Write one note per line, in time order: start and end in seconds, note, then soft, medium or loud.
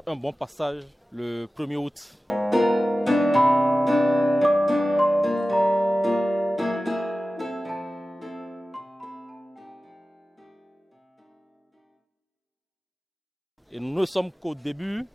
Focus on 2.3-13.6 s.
2.30 3.31 G#2 medium
2.30 2.77 G#5 medium
2.52 3.02 B3 soft
2.52 3.02 F4 medium
2.52 3.03 A#4 medium
3.06 3.84 E3 soft
3.06 3.84 B3 medium
3.06 3.84 D4 medium
3.34 4.39 C3 medium
3.34 4.46 B5 medium
3.87 4.64 E3 soft
3.87 4.65 B3 soft
3.87 4.65 D4 medium
4.41 5.47 G2 medium
4.41 4.99 D6 medium
4.68 5.18 E3 medium
4.68 5.19 B3 soft
4.68 5.19 D4 medium
4.99 5.53 C6 medium
5.23 6.00 A#3 medium
5.23 6.00 F4 medium
5.50 6.56 G3 medium
5.50 7.37 A#5 medium
6.04 6.56 A#3 soft
6.04 6.56 F4 medium
6.58 7.64 F#3 medium
6.58 6.75 A#3 soft
6.58 6.74 E4 medium
6.58 6.75 G#4 medium
6.86 7.35 A#3 medium
6.86 7.36 E4 medium
6.86 7.36 G#4 medium
7.39 8.16 C4 medium
7.39 8.17 E4 soft
7.39 8.17 A4 medium
7.65 8.71 F3 medium
7.69 8.79 A5 medium
8.21 8.75 C4 soft
8.21 8.75 E4 soft
8.21 8.75 A4 medium
8.74 9.81 C3 medium
8.74 9.00 C6 loud
9.00 9.52 C4 medium
9.00 9.52 E4 medium
9.00 9.52 A4 medium
9.00 9.29 B5 medium
9.29 9.57 A5 medium
9.56 10.33 A3 medium
9.56 10.34 D#4 medium
9.56 10.34 G4 medium
9.56 11.41 G5 medium
9.83 10.89 F3 medium
10.37 10.91 A3 medium
10.37 10.91 D#4 medium
10.37 10.91 G4 medium
10.91 11.97 C3 medium
11.18 11.68 A3 medium
11.18 11.68 D#4 medium
11.18 11.68 G4 medium
11.72 11.95 A3 medium
11.72 11.95 D#4 soft
11.72 11.95 G4 medium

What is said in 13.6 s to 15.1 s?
Et nous ne sommes qu'au début.